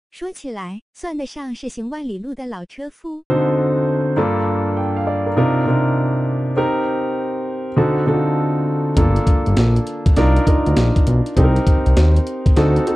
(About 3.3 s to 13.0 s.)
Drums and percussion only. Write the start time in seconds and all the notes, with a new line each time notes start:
8.97 kick, closed hi-hat
9.16 closed hi-hat
9.27 kick, closed hi-hat
9.46 closed hi-hat
9.57 snare, closed hi-hat
9.76 closed hi-hat
9.87 closed hi-hat
10.06 kick, closed hi-hat
10.16 snare, closed hi-hat
10.36 closed hi-hat
10.47 kick, closed hi-hat
10.66 closed hi-hat
10.77 snare, closed hi-hat
10.96 kick, closed hi-hat
11.07 closed hi-hat
11.26 closed hi-hat
11.37 kick, closed hi-hat
11.56 closed hi-hat
11.67 kick, closed hi-hat
11.86 closed hi-hat
11.97 snare, closed hi-hat
12.16 closed hi-hat
12.27 closed hi-hat
12.46 kick, closed hi-hat
12.57 snare, closed hi-hat
12.76 closed hi-hat
12.87 closed hi-hat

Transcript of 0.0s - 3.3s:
说起来，算得上是行万里路的老车夫。